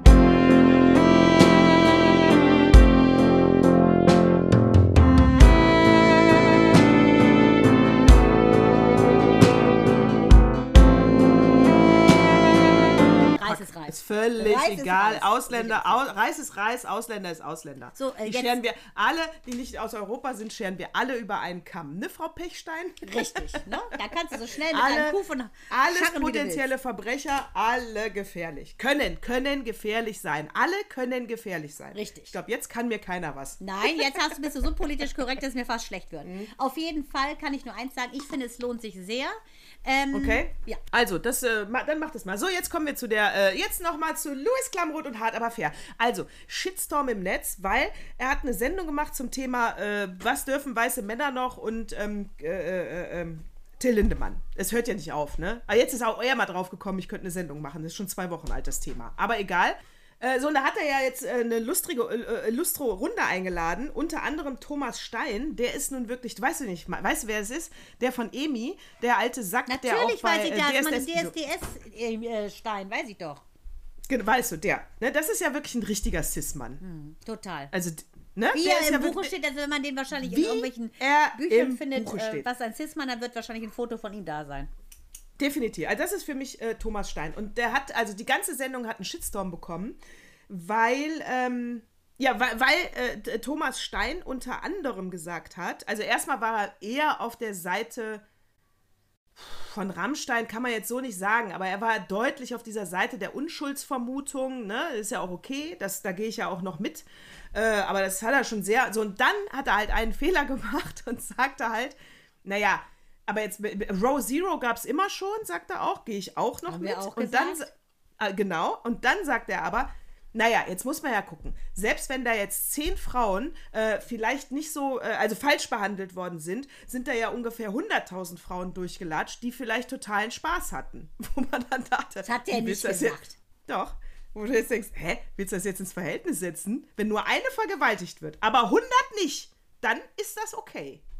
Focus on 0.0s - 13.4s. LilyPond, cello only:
\new Staff \with { instrumentName = "Cello" } { \time 6/8 \key f \lydian \tempo 4. = 45 c'4 e'4. d'8 | c'4 r4. c'8 | e'4. d'4 c'8 | b2~ b8 r8 |
c'4 e'4. d'8 | }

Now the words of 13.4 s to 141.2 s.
egal, Reis ist Reis. Ist völlig Reis ist egal. Reis. Ausländer, au, Reis ist Reis, Ausländer ist Ausländer. So, äh, die scheren wir alle, die nicht aus Europa sind, scheren wir alle über einen Kamm. Ne, Frau Pechstein? Richtig, ne? Da kannst du so schnell mit alle, einem Kuh von alles scharren, potenzielle Verbrecher, alle gefährlich. Können, können gefährlich sein. Alle können gefährlich sein. Richtig. Ich glaube, jetzt kann mir keiner was. Nein, jetzt hast du, bist du so politisch korrekt, dass es mir fast schlecht wird. Mhm. Auf jeden Fall kann ich nur eins sagen, ich finde, es lohnt sich sehr. Ähm, Okay? Ja. Also, das, äh, dann mach das mal. So, jetzt kommen wir zu der, äh, jetzt nochmal zu Louis Klamroth und Hart aber fair. Also, Shitstorm im Netz, weil er hat eine Sendung gemacht zum Thema, äh, was dürfen weiße Männer noch und ähm, äh, äh, ähm, Till Lindemann. Es hört ja nicht auf, ne? Aber jetzt ist auch er mal drauf gekommen, ich könnte eine Sendung machen. Das ist schon zwei Wochen alt, das Thema. Aber egal. Äh, so, und da hat er ja jetzt äh, eine lustrige, äh, lustro Runde eingeladen, unter anderem Thomas Stein, der ist nun wirklich, weißt du nicht, weißt du, wer es ist? Der von Emi, der alte Sack, der auch Natürlich bei weiß ich äh, das, man DSDS DSDS-Stein, weiß ich doch. Weißt du, der. Ne, das ist ja wirklich ein richtiger Cis-Mann. Total. Also, ne? Wie der er im ja Buche steht, also wenn man den wahrscheinlich in irgendwelchen er Büchern findet, was ein Cis-Mann, dann wird wahrscheinlich ein Foto von ihm da sein. Definitiv. Also das ist für mich äh, Thomas Stein. Und der hat, also die ganze Sendung hat einen Shitstorm bekommen, weil, ähm, ja, weil, weil äh, Thomas Stein unter anderem gesagt hat, also erstmal war er eher auf der Seite von Rammstein, kann man jetzt so nicht sagen, aber er war deutlich auf dieser Seite der Unschuldsvermutung, ne, ist ja auch okay, das, da gehe ich ja auch noch mit, äh, aber das hat er schon sehr, so und dann hat er halt einen Fehler gemacht und sagte halt, naja, aber jetzt, Row Zero gab es immer schon, sagt er auch, gehe ich auch noch Haben mit. auch und dann, äh, genau, und dann sagt er aber, naja, jetzt muss man ja gucken. Selbst wenn da jetzt zehn Frauen äh, vielleicht nicht so, äh, also falsch behandelt worden sind, sind da ja ungefähr 100.000 Frauen durchgelatscht, die vielleicht totalen Spaß hatten. Wo man dann dachte, Das hat der nicht gesagt. Jetzt, doch. Wo du jetzt denkst, hä, willst du das jetzt ins Verhältnis setzen? Wenn nur eine vergewaltigt wird, aber 100 nicht, dann ist das okay.